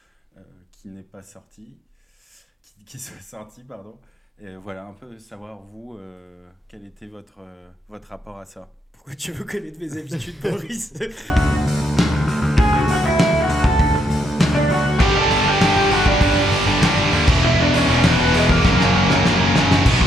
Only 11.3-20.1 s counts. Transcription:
Already playing: F#4 F#5
11.36 D2, kick, open hi-hat
11.51 D2
11.67 D2, open hi-hat
11.82 D2
11.97 D2, snare, open hi-hat
12.12 D2
12.27 D2, open hi-hat
12.42 D2
12.58 D2 G#4 G#5, kick, open hi-hat
12.72 D2
12.76 F#4 F#5
12.88 D2, open hi-hat
12.92 F#4 F#5
13.03 D2 E4 E5
13.19 D2, snare, open hi-hat
13.33 D2
13.42 F#4 F#5
13.49 D2, open hi-hat
13.63 A4 A5, kick
13.79 D2, kick, open hi-hat
13.95 D2
14.09 D2, open hi-hat
14.25 D2
14.40 D2, snare, open hi-hat
14.55 D2 D4 D5
14.70 D2 F#4 F#5, open hi-hat
14.86 D2
15.00 G1 G2 D3 G3 G4 G5, kick, crash
15.15 G1 G2 D3 G3 A4 A5
15.30 G1 G2 D3 G3, open hi-hat
15.46 G1 G2 D3 G3 G4 G5
15.61 G1 G2 D3 G3, snare, open hi-hat
15.76 G1 D3 G3
15.90 G1 G2 D3 G3 F#4 F#5, open hi-hat
16.05 G2 D3 G3 D4 D5, kick
16.20 G1 G2 D3 G3, kick, open hi-hat
16.35 G1 G2 D3 G3
16.50 G1 G2 D3 G3, open hi-hat
16.66 G1 G2 D3 G3
16.82 G1 G2 D3 G3, snare, open hi-hat
16.97 G1 G2 D3 G3
17.12 D#2 G2 D3 G3, open hi-hat
17.28 E1 E2 B2 E3, kick, crash
17.42 E1 E2 B2 E3 E4 E5
17.58 E1 E2 B2 E3 D4 D5
17.73 E1 E2 B2 E3 C#4 C#5, open hi-hat
17.88 E1 E2 B2 E3 C#4 C#5
18.03 E1 E2 B2 E3 B3 B4, snare, open hi-hat
18.19 E1 E2 B2 E3
18.34 E1 B2 E3 G#3 G#4, open hi-hat
18.49 B2 E3 A#3 A#4, kick
18.64 F#1 F#2 C#3 F#3, kick, snare
18.78 F#1 F#2 C#3 F#3, snare
18.93 F#1 F#2 C#3 F#3
19.08 F#1 F#2 C#3 F#3, snare
19.25 F#1 F#2 C#3 F#3, snare
19.39 F#1 F#2 C#3 F#3
19.54 F#1 F#2 C#3 F#3, snare
19.58 F#3
19.70 F#1 C#3 F#3, snare
19.86 B1 B2 F#3 B3, kick, crash
20.01 B1 B2 F#3, kick

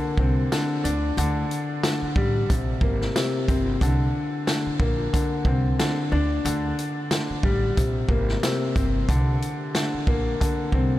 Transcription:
Already playing: D3 A#3
0.17 C2 C4, kick
0.52 D3, snare, closed hi-hat, tambourine
0.84 D2 D4, closed hi-hat
1.17 D2 D3, closed hi-hat
1.51 closed hi-hat
1.83 D3, snare, closed hi-hat, tambourine
2.02 muted upright bass stroke
2.16 A1 G3, kick
2.50 A#1 C3, kick, closed hi-hat
2.81 G#1 A#3, kick
3.01 snare
3.16 C3, snare, closed hi-hat, tambourine
3.48 G1 C4, kick, closed hi-hat
3.81 C2 D3, kick, closed hi-hat
4.47 D3, snare, closed hi-hat, tambourine
4.66 muted upright bass stroke
4.80 A#1 A#3, kick
5.13 D3, kick, closed hi-hat
5.45 C2 C4, kick
5.79 D3, snare, closed hi-hat, tambourine
6.12 D2 D4
6.45 D2 D3, closed hi-hat
6.79 closed hi-hat
7.11 D3, snare, closed hi-hat, tambourine
7.30 muted upright bass stroke
7.43 A1 G3, kick
7.77 A#1 C3, kick, closed hi-hat
8.09 G#1 A#3, kick
8.29 snare
8.43 C3, snare, closed hi-hat, tambourine
8.76 G1 C4, kick, closed hi-hat
9.09 C2 D3, kick, closed hi-hat
9.42 closed hi-hat
9.75 D3, snare, closed hi-hat, tambourine
9.94 muted upright bass stroke
10.07 A#1 A#3, kick
10.40 D3, kick, closed hi-hat
10.72 C2 C4, kick

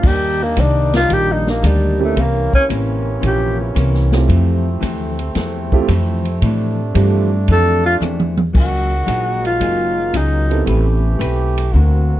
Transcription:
Already playing: D4
0.03 D#2 D#3 G3 A#3 D4 D#4, kick, crash
0.07 G4
0.43 A#3
0.57 C2 D#3 G3 A#3 D4, kick, hi-hat pedal, ride
0.94 F4, snare, ride
1.08 A#1 D#3 G3 A#3 D4, kick, ride
1.13 G4
1.32 D#4
1.47 A#3, snare
1.62 D2 D#3 G3 A#3 D4, kick, hi-hat pedal, ride
1.67 G3
1.99 A#3 C4 C#4 E4 G4
2.04 A3
2.16 C2 C3 E3 A#3 C#4, kick, ride
2.21 A#3
2.53 C#4, muted upright bass stroke, kick
2.69 A1 C3 E3 A#3 C#4, kick, hi-hat pedal, ride
3.21 A#1 C3 E3 A#3 C#4, kick, ride
3.26 G4
3.60 E4
3.75 C2 C3 E3 A#3 C#4, kick, hi-hat pedal, ride
3.94 snare
4.12 A3 C4 E4 F4 G4, snare, ride
4.28 F2 C3 E3 A3 C4, kick, ride
4.80 D2 F2 E3 A3 C4, kick, hi-hat pedal, ride
5.19 ride
5.35 E2 F2 E3 A3 C4, kick, snare, ride
5.72 A3 C4 E4 F4 G4, kick
5.88 F2 E3 A3 C4, kick, hi-hat pedal, ride
6.25 ride
6.42 F2 A2 E3 A3 C4 D4, kick, ride
6.94 F2 G2 E3 A3 C4 E4 F4 G4, kick, hi-hat pedal, ride
7.48 F2 E3 A3 C4 A4, kick, ride
7.86 F4
8.01 E2 F2 E3 A3 C4, hi-hat pedal, mid tom
8.19 mid tom
8.37 mid tom
8.53 C#2 D#3 F#3 G#3 A#3 D#4 G#4, kick, crash
8.60 F#4
9.06 A#1 F#3 A#3 D#4 G#4, kick, hi-hat pedal, ride
9.45 F4, ride
9.60 F#1 F#3 A#3 D#4 G#4, kick, ride
10.14 C#2 F#3 A#3 D#4 G#4, kick, hi-hat pedal, ride
10.50 B3 C4 E4 G4 A4, ride
10.66 A1 E3 A3 C4 G4 B4, kick, ride
11.19 B1 A3 C4 G4 B4, kick, hi-hat pedal, ride
11.58 ride
11.73 D2 D3 A#3 C4 F#4 A#4, kick

